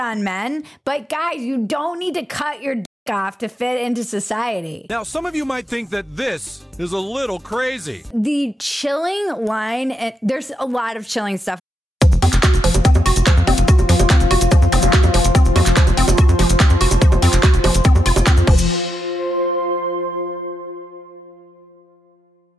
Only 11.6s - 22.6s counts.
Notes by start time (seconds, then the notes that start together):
12.02 F3 F4, kick, closed hi-hat, maracas
12.12 F1, maracas
12.20 F2 C4 C5, open hi-hat, high bongo
12.33 F1, clap, closed hi-hat, maracas
12.43 F#4, kick, clap, closed hi-hat, high bongo, maracas
12.54 F1, closed hi-hat, maracas
12.58 C6
12.64 F1 F3, open hi-hat
12.74 F1, closed hi-hat, high bongo, maracas
12.85 C4, kick, closed hi-hat, maracas
12.94 F2, high bongo, maracas
13.06 F1 F#4, open hi-hat
13.16 F1, closed hi-hat, maracas
13.27 F3, kick, clap, closed hi-hat, high bongo, maracas
13.37 F2, maracas
13.47 F1 C4, open hi-hat, high bongo
13.57 F1, closed hi-hat, maracas
13.68 F#4, kick, closed hi-hat, maracas
13.78 F1, high bongo, maracas
13.89 F2 F3, open hi-hat
13.99 F1, closed hi-hat, high bongo, maracas
14.10 C4, kick, clap, closed hi-hat, maracas
14.20 F1, closed hi-hat, maracas
14.31 F1 F#4, open hi-hat, high bongo
14.41 F1, closed hi-hat, maracas
14.51 F3, kick, closed hi-hat, high bongo, maracas
14.62 F2, maracas
14.72 F1 C4, open hi-hat, zap
14.82 F1, closed hi-hat, high bongo, maracas
14.93 F#4, kick, clap, closed hi-hat, maracas
15.03 F2, high bongo, maracas
15.14 F1 F3, open hi-hat
15.24 F1, closed hi-hat, maracas
15.35 C4, kick, closed hi-hat, high bongo, maracas
15.45 F1, maracas
15.56 F2 F#4, open hi-hat, high bongo
15.66 F1, clap, closed hi-hat, maracas
15.77 F3, kick, clap, closed hi-hat, maracas
15.87 F1, closed hi-hat, high bongo, maracas
15.97 F1 C4, open hi-hat
16.08 F1, closed hi-hat, high bongo, maracas
16.18 F#4, kick, closed hi-hat, maracas
16.29 F2, maracas
16.39 F1 F3, open hi-hat, high bongo
16.49 F1, closed hi-hat, maracas
16.60 C4, kick, clap, closed hi-hat, high bongo, maracas
16.70 F2, maracas
16.81 F1 F#4, open hi-hat
16.91 F1, closed hi-hat, high bongo, maracas
17.02 F3, kick, closed hi-hat, maracas
17.12 F1, high bongo, maracas
17.22 F2 C4, open hi-hat
17.33 F1, clap, closed hi-hat, maracas
17.43 F#4, kick, clap, closed hi-hat, high bongo, maracas
17.54 F1, closed hi-hat, maracas
17.64 F1 F3, open hi-hat, high bongo
17.74 F1, closed hi-hat, maracas
17.84 C4, kick, closed hi-hat, maracas
17.95 F2, high bongo, maracas
18.06 F1 F4, open hi-hat
18.16 F1, closed hi-hat, high bongo, maracas
18.27 C4, kick, clap, closed hi-hat, maracas
18.37 F2, maracas
18.47 F1 F3 F4, kick, crash
18.54 C5
18.58 maracas
18.81 C6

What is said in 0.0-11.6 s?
on men, but guys, you don't need to cut your off to fit into society. Now, some of you might think that this is a little crazy. The chilling line, and eh, there's a lot of chilling stuff